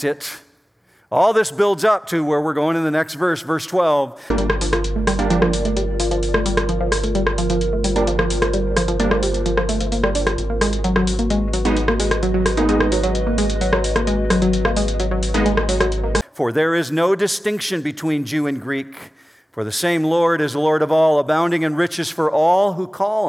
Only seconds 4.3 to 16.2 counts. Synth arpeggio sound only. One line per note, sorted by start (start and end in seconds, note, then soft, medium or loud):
4.38 4.45 G3 loud
4.61 4.68 F3 loud
4.73 4.83 F3 loud
4.96 5.06 A3 medium
5.07 5.14 G3 loud
5.30 5.37 F3 loud
5.42 5.52 F3 loud
5.65 5.75 A3 medium
5.77 5.83 G3 loud
6.00 6.07 F3 loud
6.11 6.22 F3 loud
6.34 6.45 A3 medium
6.46 6.53 G3 loud
6.69 6.76 F3 loud
6.81 6.91 F3 loud
7.04 7.14 A3 medium
7.15 7.22 G3 loud
7.38 7.45 F3 loud
7.50 7.60 F3 loud
7.73 7.83 A3 medium
7.84 7.91 G3 loud
8.07 8.14 F3 loud
8.19 8.29 F3 loud
8.42 8.52 A3 medium
8.54 8.60 G3 loud
8.77 8.84 F3 loud
8.88 8.98 F3 loud
9.11 9.22 A3 medium
9.23 9.30 G3 loud
9.46 9.53 F3 loud
9.57 9.68 F3 loud
9.69 9.76 A3 loud
9.81 9.87 F3 medium
9.92 9.99 A#3 medium
10.04 10.10 G3 loud
10.15 10.19 D4 medium
10.27 10.37 G3 medium
10.50 10.60 A#3 medium
10.61 10.68 G#3 loud
10.84 10.91 F#3 loud
10.96 11.06 F#3 loud
11.19 11.29 A#3 medium
11.30 11.37 G#3 loud
11.54 11.60 F#3 loud
11.65 11.75 F#3 loud
11.88 11.98 A#3 medium
12.00 12.07 G#3 loud
12.23 12.30 F#3 loud
12.34 12.45 F#3 loud
12.57 12.68 A#3 medium
12.69 12.76 G#3 loud
12.92 12.99 F#3 loud
13.04 13.14 F#3 loud
13.27 13.37 A#3 medium
13.38 13.45 G#3 loud
13.61 13.68 F#3 loud
13.73 13.83 F#3 loud
13.96 14.06 A#3 medium
14.07 14.14 G#3 loud
14.30 14.37 F#3 loud
14.42 14.52 F#3 loud
14.65 14.75 A#3 medium
14.76 14.83 G#3 loud
15.00 15.07 F#3 loud
15.11 15.21 F#3 loud
15.34 15.44 A#3 medium
15.46 15.53 G#3 loud
15.69 15.76 F#3 loud
15.80 15.91 F#3 loud
16.03 16.14 A#3 medium
16.15 16.21 G#3 loud